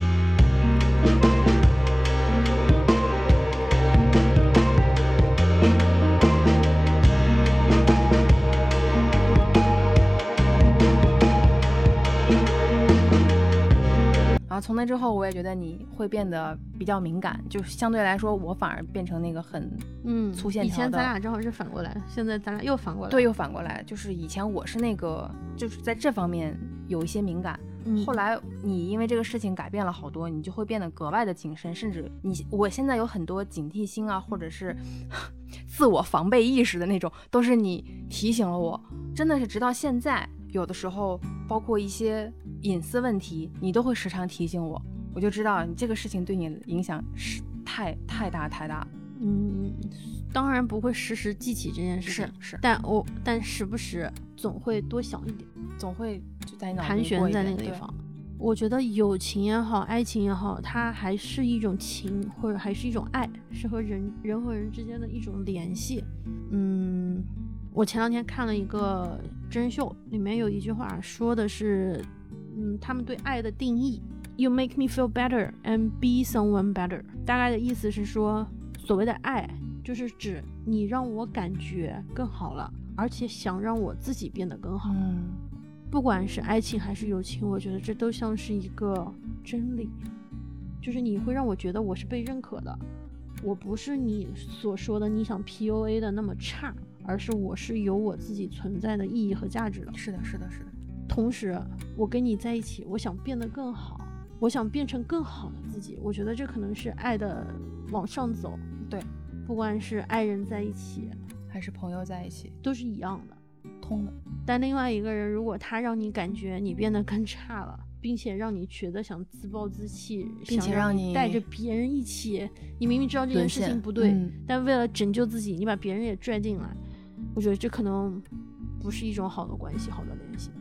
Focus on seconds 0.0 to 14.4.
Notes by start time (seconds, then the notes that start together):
Already playing: F2
0.38 C2 G3 C4 D#4 A#4, kick, ride
0.62 A#3
0.81 ride
1.03 D#4, snare
1.21 C5, snare, ride
1.44 G4, snare
1.63 kick, ride
1.87 ride
2.05 ride
2.27 A#3
2.46 ride
2.69 D#4, kick
2.88 C5, snare, ride
3.11 G4
3.29 kick, ride
3.53 ride
3.71 C2, ride
3.94 A#3, kick
4.13 snare, ride
4.36 D#4, kick
4.54 C5, snare, ride
4.78 G4, kick
4.96 ride
5.19 kick
5.38 F2, ride
5.62 A#3, snare
5.80 ride
6.02 D#4
6.20 D#2 C5, snare, ride
6.44 G4, snare
6.63 ride
6.87 ride
7.03 C2 G#3 A#3 A#4, kick, ride
7.27 A#3
7.46 ride
7.68 G#4, snare
7.87 G#5, snare, ride
8.10 A#4, snare
8.29 kick, ride
8.53 ride
8.71 ride
8.94 A#3
9.13 G1, ride
9.36 G#4, kick
9.54 G#5, snare, ride
9.78 A#4
9.96 kick, ride
10.19 ride
10.37 C2, ride
10.61 A#3, kick
10.80 snare, ride
11.03 G#4, kick
11.21 G#5, snare, ride
11.44 A#4, kick
11.62 ride
11.86 kick
12.05 ride
12.28 A#3, snare
12.46 G#4, ride
12.69 A#3
12.88 F2 A#3, snare, ride
13.11 D#4, snare
13.29 ride
13.52 ride
13.70 C2 G3 C4 D#4, kick, ride
13.95 A#3
14.14 ride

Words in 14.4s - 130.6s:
然后从那之后，我也觉得你会变得比较敏感，就相对来说，我反而变成那个很嗯粗线条的以前咱俩正好是反过来，现在咱俩又反过来。对，又反过来，就是以前我是那个，就是在这方面有一些敏感。嗯、后来你因为这个事情改变了好多，你就会变得格外的谨慎，甚至你我现在有很多警惕心啊，或者是自我防备意识的那种，都是你提醒了我。真的是直到现在，有的时候包括一些隐私问题，你都会时常提醒我，我就知道你这个事情对你影响是太太大太大了。嗯，当然不会时时记起这件事情，是是，但我但时不时总会多想一点，总会就在脑盘旋在那个地方。我觉得友情也好，爱情也好，它还是一种情，或者还是一种爱，是和人人和人之间的一种联系。嗯，我前两天看了一个真人秀，里面有一句话说的是，嗯，他们对爱的定义：You make me feel better and be someone better。大概的意思是说。所谓的爱，就是指你让我感觉更好了，而且想让我自己变得更好。嗯，不管是爱情还是友情，我觉得这都像是一个真理，就是你会让我觉得我是被认可的，我不是你所说的你想 PUA 的那么差，而是我是有我自己存在的意义和价值的。是的，是的，是的。同时，我跟你在一起，我想变得更好，我想变成更好的自己。我觉得这可能是爱的往上走。对，不管是爱人在一起，还是朋友在一起，都是一样的，通的。但另外一个人，如果他让你感觉你变得更差了，并且让你觉得想自暴自弃，并且让你带着别人一起，你明明知道这件事情不对，嗯、但为了拯救自己，你把别人也拽进来，我觉得这可能不是一种好的关系，好的联系。